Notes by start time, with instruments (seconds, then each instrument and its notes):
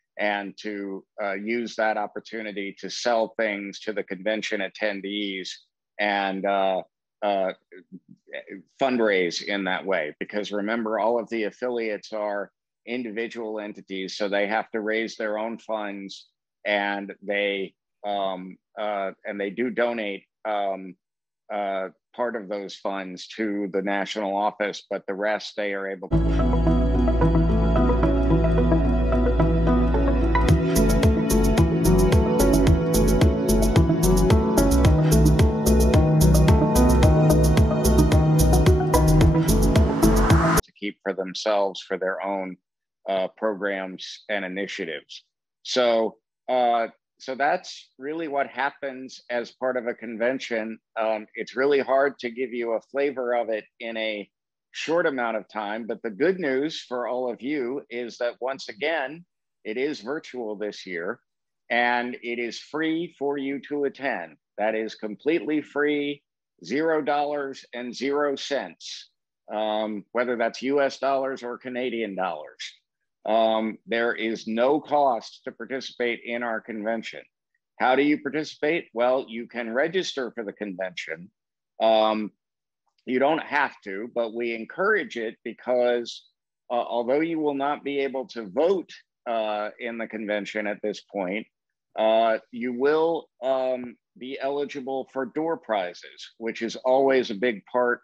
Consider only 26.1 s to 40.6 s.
Already playing: ambient pad C#4 F#4 B4 E5
26.12 analog synth bass A1, felt piano E3
26.39 felt piano B3, synth arpeggio sound E5
26.53 synth arpeggio sound B4
26.67 felt piano B3, synth arpeggio sound E4
26.95 felt piano B3
27.08 synth arpeggio sound E5
27.21 felt piano E3, synth arpeggio sound B4
27.35 synth arpeggio sound E4
27.49 felt piano A3
27.76 felt piano B3, synth arpeggio sound E5
27.89 synth arpeggio sound B4
28.03 felt piano C#4, synth arpeggio sound E4
28.30 felt piano E3
28.44 synth arpeggio sound E5
28.58 felt piano B3, synth arpeggio sound B4
28.72 synth arpeggio sound E4
28.85 felt piano B3
29.12 felt piano B3, synth arpeggio sound E5
29.26 synth arpeggio sound B4
29.39 felt piano E3, synth arpeggio sound E4
29.67 felt piano B3, synth arpeggio sound E4
29.94 felt piano C#4, synth arpeggio sound A4
30.08 synth arpeggio sound C#5
30.21 felt piano E4
30.35 synth arpeggio sound B5
30.48 felt piano E3, synth arpeggio sound E4, kick, shaker
30.76 analog synth bass F#1, felt piano A3, shaker
30.90 synth arpeggio sound E5, shaker
31.03 felt piano A3, synth arpeggio sound A4, kick, shaker
31.17 synth arpeggio sound E4
31.30 analog synth bass F#1, felt piano A3, shaker
31.44 shaker
31.58 felt piano E3, synth arpeggio sound E5, kick, shaker
31.72 synth arpeggio sound A4
31.85 analog synth bass F#1, felt piano F#3, synth arpeggio sound E4, shaker
31.99 shaker
32.12 felt piano A3, kick, shaker
32.26 synth arpeggio sound E5
32.40 analog synth bass F#1, felt piano C#4, synth arpeggio sound A4, shaker
32.53 analog synth bass F#1, synth arpeggio sound E4, shaker
32.67 felt piano E3, kick, shaker
32.94 analog synth bass F#1, felt piano A3, synth arpeggio sound E5, shaker
33.08 synth arpeggio sound A4, shaker
33.21 felt piano A3, synth arpeggio sound E4, kick, shaker
33.49 analog synth bass F#1, felt piano A3, shaker
33.62 synth arpeggio sound E5, shaker
33.76 felt piano E3, synth arpeggio sound A4, kick, shaker
33.89 synth arpeggio sound E4
34.03 analog synth bass F#1, felt piano F#3, shaker
34.17 shaker
34.30 felt piano A3, synth arpeggio sound E5, kick, shaker
34.44 synth arpeggio sound A4
34.57 analog synth bass F#1, felt piano C#4, synth arpeggio sound E4, shaker
34.71 analog synth bass B1, shaker
34.85 felt piano D#3, kick, shaker
34.98 synth arpeggio sound D#5
35.12 analog synth bass B1, felt piano A3, synth arpeggio sound A4, shaker
35.25 synth arpeggio sound D#4, shaker
35.39 felt piano A3, kick, shaker
35.61 ambient pad D#5
35.66 analog synth bass B1, felt piano A3, synth arpeggio sound D#5, shaker
35.80 synth arpeggio sound A4, shaker
35.94 felt piano D#3, synth arpeggio sound D#4, kick, shaker
36.21 analog synth bass B1, felt piano F#3, shaker
36.34 synth arpeggio sound D#5, shaker
36.48 felt piano A3, synth arpeggio sound A4, kick, shaker
36.61 synth arpeggio sound D#4
36.75 analog synth bass B1, felt piano B3, shaker
36.89 analog synth bass B1, shaker
37.03 felt piano D#3, synth arpeggio sound D#5, kick, shaker
37.17 synth arpeggio sound A4
37.30 analog synth bass B1, felt piano A3, synth arpeggio sound D#4, shaker
37.44 shaker
37.57 felt piano A3, kick, shaker
37.71 synth arpeggio sound D#5
37.84 analog synth bass B1, felt piano A3, synth arpeggio sound A4, shaker
37.98 synth arpeggio sound D#4, shaker
38.12 felt piano D#3, kick, shaker
38.39 analog synth bass B1, felt piano D#3, shaker
38.53 synth arpeggio sound F#4, shaker
38.66 synth arpeggio sound F#4, felt piano F#4, kick, shaker
38.80 synth arpeggio sound F#5
38.93 analog synth bass B1, felt piano D#3, synth arpeggio sound B4, shaker
39.07 analog synth bass F#1, shaker
39.21 felt piano E3, ambient pad C#4, synth arpeggio sound A4, kick, riser, shaker
39.35 synth arpeggio sound E4
39.48 analog synth bass F#1, felt piano A3, shaker
39.62 shaker
39.76 felt piano A3, synth arpeggio sound E5, kick, shaker
39.89 synth arpeggio sound A4
40.03 analog synth bass F#1, felt piano A3, synth arpeggio sound E4, shaker
40.16 shaker
40.30 felt piano E3, kick, shaker
40.44 synth arpeggio sound E5